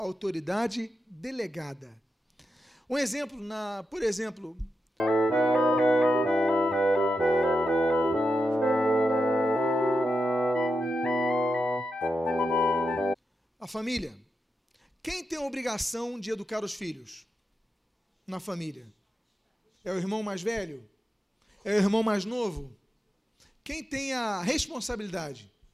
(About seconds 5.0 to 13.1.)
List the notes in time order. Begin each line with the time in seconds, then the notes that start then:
Already playing: A2 E4
5.07 A4 E5 A5
5.31 B2 D#4 B4 F#5
5.54 C5 D#5 B5
5.71 C5
5.77 B2 B4 F#5
6.02 D#5 B5
6.14 G4
6.25 G2 E4 B4 G5
6.48 E5 B5
6.72 G2 G4 B4 G5
6.96 G4 E5 B5
7.19 E2 F#4 B4 G5
7.43 C5 E5 B5
7.66 E2 E4 B4 G5
7.91 E5 B5
8.03 G4
8.14 A2 D4 E5 A5
8.61 C4 C5 E5 A5
8.85 A4
9.08 C5 E5 A5
9.21 B4
9.45 A4
9.56 C3 E4 G4
9.81 F#4
10.05 B2 B3 F#4 E5 G5
10.55 E4 G5 B5
10.80 G5
11.04 B2 F#5 B5
11.30 C6
11.54 B5
11.91 G5
12.01 E2 G5
12.25 B3 G4 G5 A5
12.38 B5
12.50 E2 B5
12.73 B3 G4 G5
12.87 A5
12.96 G2 B3 G4 G5